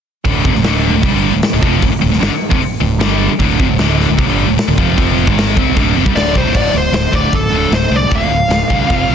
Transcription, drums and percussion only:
0.25 kick, open hi-hat
0.45 kick
0.55 snare
0.64 snare, open hi-hat
1.03 kick, open hi-hat
1.43 snare, open hi-hat
1.63 kick
1.82 kick, open hi-hat
2.13 snare
2.22 snare, open hi-hat
2.51 kick
2.62 open hi-hat
3.01 snare, open hi-hat
3.40 kick, open hi-hat
3.60 kick
3.79 snare, open hi-hat
4.00 snare
4.19 kick, open hi-hat
4.58 snare, open hi-hat
4.78 kick
4.98 kick, open hi-hat
5.27 kick
5.38 snare, open hi-hat
5.57 kick
5.77 kick, open hi-hat
6.06 kick
6.17 snare, open hi-hat
6.35 kick
6.55 kick, crash
6.94 snare, open hi-hat
7.13 kick
7.33 kick, open hi-hat
7.72 snare, open hi-hat
8.12 kick, open hi-hat
8.51 snare, open hi-hat
8.70 kick
8.90 kick, open hi-hat

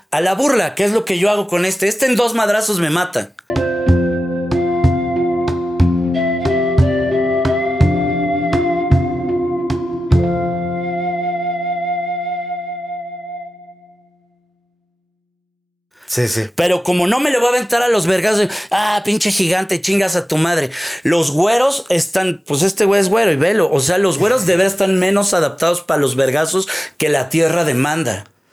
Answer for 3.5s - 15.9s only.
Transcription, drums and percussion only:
3.56 cajon slap
3.89 cajon bass, cajon slap
4.06 cajon slap
4.51 cajon slap
4.70 cajon slap
4.84 cajon bass
5.48 cajon slap
5.79 cajon bass, cajon slap
5.98 cajon slap
6.45 cajon slap
6.63 cajon slap
6.78 cajon bass
7.45 cajon slap
7.81 cajon bass
8.53 cajon slap
8.91 cajon bass
9.13 cajon slap
9.70 cajon slap
9.93 cajon slap
10.12 cajon bass

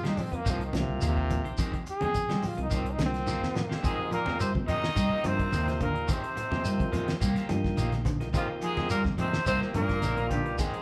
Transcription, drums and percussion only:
0.03 snare, closed hi-hat, high conga
0.17 open hi-hat, low conga, shekere
0.33 closed hi-hat
0.46 kick, closed hi-hat, high conga, shekere
0.61 closed hi-hat
0.73 snare, closed hi-hat, high conga, low conga, shekere
1.01 closed hi-hat, high conga, shekere
1.17 kick
1.30 kick, closed hi-hat, low conga, shekere
1.45 closed hi-hat
1.58 kick, closed hi-hat, high conga, shekere
1.73 kick, closed hi-hat
1.87 closed hi-hat, shekere
2.01 closed hi-hat, high conga
2.14 kick, closed hi-hat, high conga, shekere
2.29 snare, closed hi-hat, high conga
2.42 open hi-hat, low conga, shekere
2.58 closed hi-hat
2.71 kick, snare, closed hi-hat, shekere
2.86 closed hi-hat
2.99 snare, closed hi-hat, high conga, shekere
3.14 snare, closed hi-hat
3.27 snare, high conga, shekere
3.43 snare
3.55 snare, low conga, shekere
3.72 snare
3.84 kick, closed hi-hat, shekere
4.11 closed hi-hat, low conga, shekere
4.26 snare, high conga
4.40 closed hi-hat, high conga, shekere
4.55 kick, high conga
4.68 closed hi-hat, low conga, shekere
4.84 snare
4.96 kick, closed hi-hat, shekere
5.24 closed hi-hat, high conga, shekere
5.39 kick, closed hi-hat
5.52 snare, closed hi-hat, high conga, shekere
5.67 snare, closed hi-hat, high conga
5.80 kick, closed hi-hat, low conga, shekere
5.96 closed hi-hat
6.08 kick, closed hi-hat, shekere
6.24 closed hi-hat
6.37 closed hi-hat, low conga, shekere
6.52 snare, high conga
6.65 closed hi-hat, high conga, shekere
6.79 kick, closed hi-hat, high conga
6.93 closed hi-hat, low conga, shekere
7.08 snare, closed hi-hat
7.21 kick, closed hi-hat, shekere
7.36 snare, closed hi-hat
7.49 snare, closed hi-hat, high conga, shekere
7.64 kick, snare
7.77 closed hi-hat, high conga, shekere
7.92 snare, closed hi-hat, high conga
8.05 kick, snare, closed hi-hat, low conga, shekere
8.21 snare, closed hi-hat
8.34 kick, closed hi-hat, shekere
8.62 closed hi-hat, shekere
8.77 snare, high conga
8.90 closed hi-hat, high conga, shekere
9.04 kick, snare, high conga
9.18 closed hi-hat, low conga, shekere
9.33 snare
9.46 kick, closed hi-hat, shekere
9.62 snare
9.74 closed hi-hat, high conga, low conga, shekere
9.89 kick, snare, closed hi-hat
10.02 closed hi-hat, high conga, shekere
10.17 closed hi-hat, high conga
10.31 kick, closed hi-hat, low conga, shekere
10.46 closed hi-hat
10.59 kick, closed hi-hat, high conga, shekere
10.74 closed hi-hat

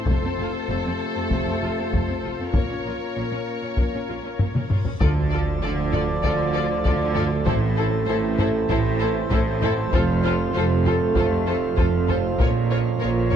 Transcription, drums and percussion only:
0.06 taiko
1.31 taiko
1.93 taiko
2.53 taiko
3.77 taiko
4.39 taiko low-mid
4.55 taiko mid
4.70 taiko low-mid
4.85 taiko low
5.01 taiko
5.93 taiko low-mid
6.23 taiko
6.85 taiko
7.16 taiko low-mid
7.46 taiko
8.39 taiko low-mid
8.69 taiko
9.31 taiko
9.62 taiko low-mid
9.93 taiko
10.85 taiko low-mid
11.15 taiko
11.78 taiko
12.09 taiko low-mid
12.40 taiko
13.31 taiko low-mid

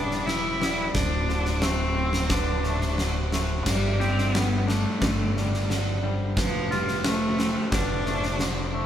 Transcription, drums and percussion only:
0.11 snare
0.28 snare
0.62 snare
0.95 kick, snare
1.29 snare
1.45 snare
1.62 snare
2.13 snare
2.30 kick, snare
2.63 snare
2.81 snare
2.98 snare
3.32 snare
3.66 kick, snare, crash
4.00 snare
4.18 snare
4.35 snare
4.68 snare
5.02 kick, snare
5.37 snare
5.54 snare
5.70 snare
6.37 kick, snare
6.71 snare
6.88 snare
7.04 snare
7.39 snare
7.72 kick, snare
8.06 snare
8.23 snare
8.39 snare

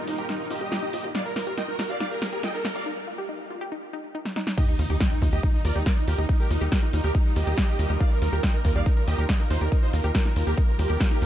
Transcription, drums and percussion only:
0.08 open hi-hat
0.18 closed hi-hat
0.29 snare, closed hi-hat
0.50 open hi-hat
0.61 closed hi-hat
0.72 snare, closed hi-hat
0.93 open hi-hat
1.04 closed hi-hat
1.15 snare, closed hi-hat
1.36 snare, open hi-hat
1.47 closed hi-hat
1.58 snare, closed hi-hat
1.79 snare, open hi-hat
1.90 closed hi-hat
2.00 snare, closed hi-hat
2.22 snare, open hi-hat
2.33 closed hi-hat
2.43 snare, closed hi-hat
2.65 snare, open hi-hat
2.75 closed hi-hat
4.25 snare
4.36 snare
4.47 snare
4.58 kick, closed hi-hat, crash
4.79 open hi-hat
4.90 closed hi-hat
5.00 kick, snare, closed hi-hat
5.22 kick, open hi-hat
5.33 closed hi-hat
5.43 kick, closed hi-hat
5.54 closed hi-hat
5.65 open hi-hat
5.75 closed hi-hat
5.86 kick, snare, closed hi-hat
5.97 closed hi-hat
6.08 open hi-hat
6.18 closed hi-hat
6.29 kick, closed hi-hat
6.51 open hi-hat
6.61 closed hi-hat
6.72 kick, snare, closed hi-hat
6.93 open hi-hat
7.04 closed hi-hat
7.15 kick, closed hi-hat
7.25 closed hi-hat
7.36 open hi-hat
7.47 closed hi-hat
7.58 kick, snare, closed hi-hat
7.68 closed hi-hat
7.79 open hi-hat
7.90 closed hi-hat
8.00 kick, closed hi-hat
8.22 open hi-hat
8.33 closed hi-hat
8.43 kick, snare, closed hi-hat
8.65 kick, open hi-hat
8.75 closed hi-hat
8.86 kick, closed hi-hat
8.97 closed hi-hat
9.08 open hi-hat
9.18 closed hi-hat
9.29 kick, snare, closed hi-hat
9.40 closed hi-hat
9.50 open hi-hat
9.61 closed hi-hat
9.72 kick, closed hi-hat
9.93 open hi-hat
10.04 closed hi-hat
10.15 kick, snare, closed hi-hat
10.26 snare
10.36 open hi-hat
10.47 closed hi-hat
10.58 kick, closed hi-hat
10.68 closed hi-hat
10.79 open hi-hat
10.90 closed hi-hat
11.00 kick, snare, closed hi-hat
11.11 closed hi-hat
11.22 open hi-hat

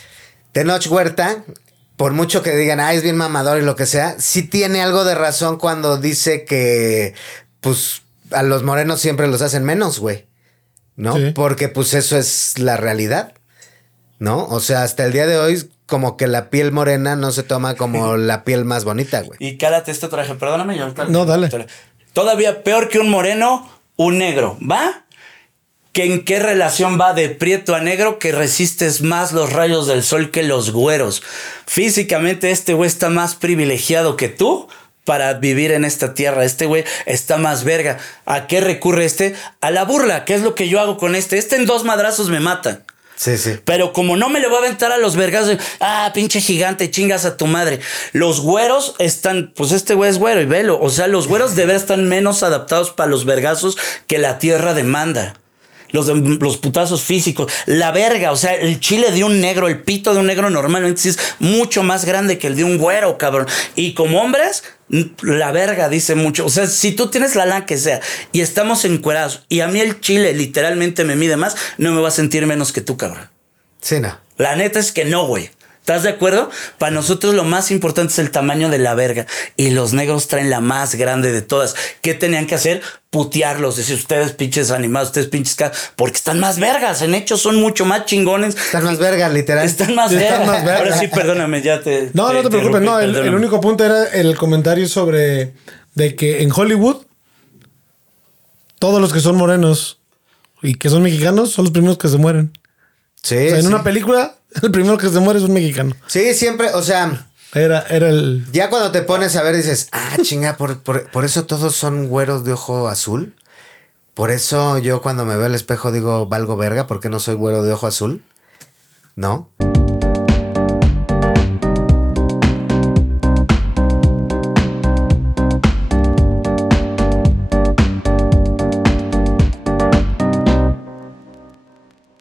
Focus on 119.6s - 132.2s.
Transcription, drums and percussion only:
119.61 closed hi-hat
119.75 kick, closed hi-hat
119.88 closed hi-hat
120.02 closed hi-hat
120.15 closed hi-hat
120.28 kick, snare, closed hi-hat
120.55 closed hi-hat
120.69 closed hi-hat
120.82 kick, snare, closed hi-hat
121.09 closed hi-hat
121.22 closed hi-hat
121.36 kick, snare, closed hi-hat
121.62 closed hi-hat
121.76 closed hi-hat
121.89 kick, closed hi-hat
122.16 closed hi-hat
122.29 closed hi-hat
122.43 kick, snare, clap, closed hi-hat
122.70 snare, closed hi-hat
122.83 closed hi-hat
122.96 kick, closed hi-hat
123.23 closed hi-hat
123.36 closed hi-hat
123.50 kick, snare, clap, closed hi-hat
123.77 closed hi-hat
123.90 closed hi-hat
124.03 kick, closed hi-hat
124.30 closed hi-hat
124.43 closed hi-hat
124.57 kick, snare, clap, closed hi-hat
124.84 closed hi-hat
124.97 closed hi-hat
125.10 kick, closed hi-hat
125.37 closed hi-hat
125.51 closed hi-hat
125.64 kick, snare, clap, closed hi-hat
125.91 closed hi-hat
126.04 closed hi-hat
126.18 kick, closed hi-hat
126.45 closed hi-hat
126.58 closed hi-hat
126.71 kick, snare, clap, closed hi-hat
126.98 snare, closed hi-hat
127.12 closed hi-hat
127.25 kick, closed hi-hat
127.52 closed hi-hat
127.65 closed hi-hat
127.78 kick, snare, clap, closed hi-hat
128.05 closed hi-hat
128.19 closed hi-hat
128.32 kick, closed hi-hat
128.46 closed hi-hat
128.59 closed hi-hat
128.72 closed hi-hat
128.86 kick, snare, clap, closed hi-hat
128.99 closed hi-hat
129.12 closed hi-hat
129.26 closed hi-hat
129.39 kick, snare, closed hi-hat
129.53 closed hi-hat
129.66 closed hi-hat
129.80 closed hi-hat
129.93 kick, snare, clap, closed hi-hat
130.20 closed hi-hat
130.33 closed hi-hat
130.46 snare

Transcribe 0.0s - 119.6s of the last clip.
Tenoch Huerta, por mucho que digan, ah, es bien mamador y lo que sea, sí tiene algo de razón cuando dice que, pues, a los morenos siempre los hacen menos, güey. ¿No? Sí. Porque, pues, eso es la realidad. ¿No? O sea, hasta el día de hoy, como que la piel morena no se toma como la piel más bonita, güey. Y cálate este traje, perdóname. Yo No, dale. Todavía peor que un moreno, un negro, ¿va? ¿Que ¿En qué relación va de prieto a negro que resistes más los rayos del sol que los güeros? Físicamente este güey está más privilegiado que tú para vivir en esta tierra. Este güey está más verga. ¿A qué recurre este? A la burla, ¿qué es lo que yo hago con este? Este en dos madrazos me mata. Sí, sí. Pero como no me le voy a aventar a los vergazos, ah, pinche gigante, chingas a tu madre. Los güeros están, pues este güey es güero y velo. O sea, los güeros de verdad están menos adaptados para los vergazos que la tierra demanda. Los, los putazos físicos, la verga, o sea, el chile de un negro, el pito de un negro normalmente es mucho más grande que el de un güero, cabrón. Y como hombres, la verga dice mucho. O sea, si tú tienes la lana que sea y estamos encuerados y a mí el chile literalmente me mide más, no me va a sentir menos que tú, cabrón. Sí, no. La neta es que no, güey. ¿Estás de acuerdo? Para nosotros lo más importante es el tamaño de la verga. Y los negros traen la más grande de todas. ¿Qué tenían que hacer? Putearlos. Decir, ustedes pinches animados, ustedes pinches ca-", Porque están más vergas. En hechos son mucho más chingones. Están más vergas, literal. Están más Están vergas. más vergas. Ahora sí, perdóname, ya te. No, no te preocupes, no. El, único punto era el comentario sobre de que en Hollywood todos los que son morenos y que son mexicanos son los primeros que se mueren. Sí, O sea, en sí. una película, el primero que se muere es un mexicano. Sí, siempre, o sea, Era, era el. Ya cuando te pones a ver dices, ah, chinga, por, por, por eso todos son güeros de ojo azul. Por eso yo cuando me veo al espejo digo, valgo verga, ¿por qué no soy güero de ojo azul? ¿No?